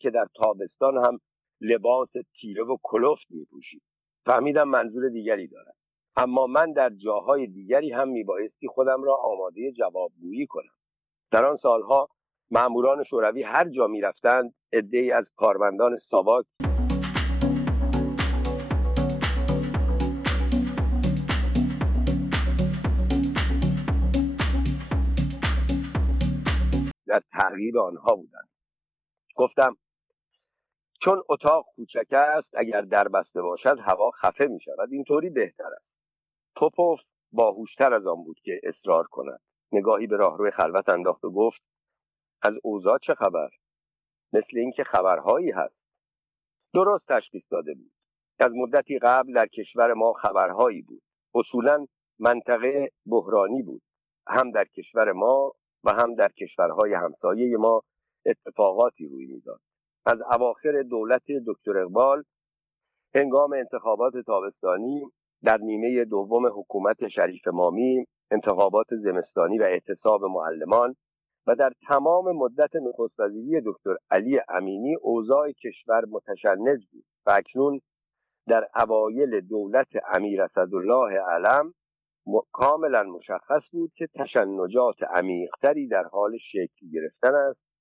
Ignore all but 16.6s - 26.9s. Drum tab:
HH |--oo--o---o---o-|--oo--o---o---o-|--oo--o---o---o-|--oo--o---o---o-|
CP |---xx-------x---|----x-------x---|----x-------x---|----x-------x---|
BD |o---o---o---o---|o---o---o---o---|o---o---o---o---|o---o---o---o---|

HH |--oo--o---o---o-|
CP |----x-------x---|
BD |o---o---o---o---|